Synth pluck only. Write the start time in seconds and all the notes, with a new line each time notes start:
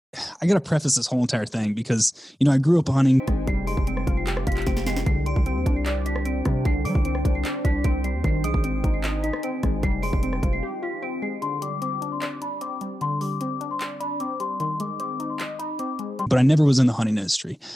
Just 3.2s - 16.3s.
Already playing: C4 D#4 D#5
3.28 G#3
3.48 G3
3.67 G#3
3.87 C4
4.07 F4
4.27 G4
4.47 F4
4.67 C4
4.86 G#3
5.06 D3
5.26 G3
5.46 C4
5.66 D4
5.86 D5
6.06 D4
6.26 C4
6.45 G3
6.65 D3
6.85 G3
7.05 C4
7.25 D4
7.45 D5
7.65 D4
7.84 C4
8.04 G3
8.24 D#3
8.44 G#3
8.64 C4
8.84 D#4
9.04 D#5
9.24 D#4
9.44 C4
9.63 G#3
9.83 G3
10.03 G#3
10.23 C4
10.43 F4
10.63 G4
10.83 F4
11.02 C4
11.22 G#3
11.42 D3
11.62 G3
11.82 C4
12.02 D4
12.22 D5
12.42 D4
12.61 C4
12.81 G3
13.01 D3
13.21 G3
13.41 C4
13.61 D4
13.81 D5
14.00 D4
14.20 C4
14.40 G3
14.60 D#3
14.80 G#3
15.00 C4
15.20 D#4
15.40 D#5
15.59 D#4
15.79 C4
15.99 G#3
16.19 G3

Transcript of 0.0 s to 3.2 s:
I got to preface this whole entire thing because you know I grew up hunting,